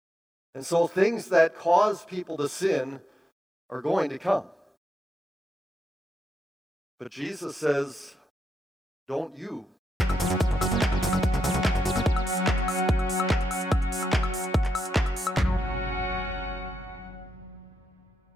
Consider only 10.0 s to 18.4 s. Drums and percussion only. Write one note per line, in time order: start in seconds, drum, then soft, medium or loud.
10.09 closed hi-hat soft
10.09 high woodblock medium
10.09 maracas soft
10.20 open hi-hat loud
10.20 maracas medium
10.30 closed hi-hat medium
10.30 maracas soft
10.40 kick loud
10.40 closed hi-hat medium
10.40 high woodblock soft
10.40 maracas medium
10.51 closed hi-hat soft
10.61 open hi-hat loud
10.61 high woodblock medium
10.61 maracas medium
10.71 closed hi-hat medium
10.71 maracas soft
10.82 kick loud
10.82 clap loud
10.82 closed hi-hat medium
10.82 maracas medium
10.92 closed hi-hat soft
10.92 high woodblock soft
11.03 open hi-hat loud
11.03 maracas loud
11.13 closed hi-hat medium
11.13 high woodblock medium
11.13 maracas soft
11.23 kick loud
11.23 closed hi-hat medium
11.23 maracas medium
11.34 clap soft
11.34 closed hi-hat soft
11.34 maracas soft
11.44 open hi-hat loud
11.44 high woodblock soft
11.44 maracas loud
11.54 closed hi-hat medium
11.54 maracas soft
11.65 kick loud
11.65 clap loud
11.65 closed hi-hat medium
11.65 high woodblock medium
11.65 maracas medium
11.75 closed hi-hat soft
11.75 maracas soft
11.85 open hi-hat loud
11.85 maracas loud
11.96 closed hi-hat medium
11.96 high woodblock soft
11.96 maracas soft
12.06 kick loud
12.06 closed hi-hat medium
12.16 closed hi-hat soft
12.16 high woodblock medium
12.27 open hi-hat loud
12.37 closed hi-hat medium
12.47 kick loud
12.47 clap loud
12.47 closed hi-hat medium
12.47 high woodblock soft
12.58 closed hi-hat soft
12.68 open hi-hat loud
12.68 high woodblock medium
12.79 closed hi-hat medium
12.89 kick loud
12.89 closed hi-hat medium
12.99 closed hi-hat soft
12.99 high woodblock soft
13.10 open hi-hat loud
13.20 closed hi-hat medium
13.20 high woodblock medium
13.30 kick loud
13.30 clap loud
13.30 closed hi-hat medium
13.41 closed hi-hat soft
13.51 open hi-hat loud
13.51 high woodblock soft
13.61 closed hi-hat medium
13.72 kick loud
13.72 closed hi-hat soft
13.72 high woodblock medium
13.82 closed hi-hat soft
13.92 open hi-hat loud
14.03 closed hi-hat medium
14.03 high woodblock soft
14.13 kick loud
14.13 clap loud
14.13 closed hi-hat medium
14.23 closed hi-hat soft
14.23 high woodblock medium
14.34 open hi-hat loud
14.44 closed hi-hat medium
14.54 kick loud
14.54 closed hi-hat medium
14.54 high woodblock soft
14.65 clap soft
14.65 closed hi-hat soft
14.75 open hi-hat loud
14.75 high woodblock medium
14.85 closed hi-hat medium
14.96 kick loud
14.96 clap loud
14.96 closed hi-hat soft
15.06 closed hi-hat soft
15.06 high woodblock soft
15.16 open hi-hat loud
15.27 closed hi-hat medium
15.27 high woodblock medium
15.37 kick loud
15.37 clap medium
15.37 floor tom loud